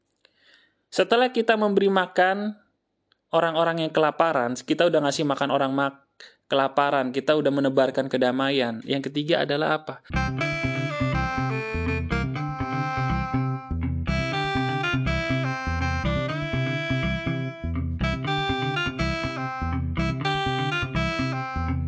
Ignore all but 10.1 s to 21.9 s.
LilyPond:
<<
  \new Staff \with { instrumentName = "Tenor saxophone" } { \time 4/4 \key c \major \tempo 4 = 122 c'8 e'4 d'8 c'8. a8. a8 | bes8 c'2. r8 | e'8 g'4 f'8 e'8. c'8. c'8 | d'8 e'2. r8 |
e'8 g'4 f'8 e'8. c'8. r8 | e'8 g'4 f'8 e'8. c'8. r8 | }
  \new Staff \with { instrumentName = "Clean electric guitar" } { \clef bass \time 4/4 \key c \major e8 d8 c16 d8 c16 e8 c8 r8 c8 | e8 d8 c16 d8 c16 e8 c8 r8 c8 | e8 d8 c16 d8 c16 e8 c8 r8 c8 | e8 d8 c16 d8 c16 e8 e8 r8 c8 |
e8 d8 c16 d8 c16 e8 c8 r8 c8 | e8 d8 r16 d8 c16 e8 c8 r8 c8 | }
  \new Staff \with { instrumentName = "Fingered electric bass" } { \clef bass \time 4/4 \key c \major c,16 c16 r8 c8 r16 c16 c,16 r16 c8 r16 e,8. | c,16 c16 r8 c8 r16 c16 c,16 r16 c8 r16 e,8. | c,16 c16 r8 c8 r16 c16 c,16 r16 c8 r16 e,8. | c,16 c16 r8 c8 r16 c16 c,16 r16 c8 r16 e,8. |
c,16 c16 r8 c8 r16 c16 c,16 r16 c8 r16 e,8. | c,16 c16 r8 c8 r16 c16 c,16 r16 c8 r16 e,8. | }
>>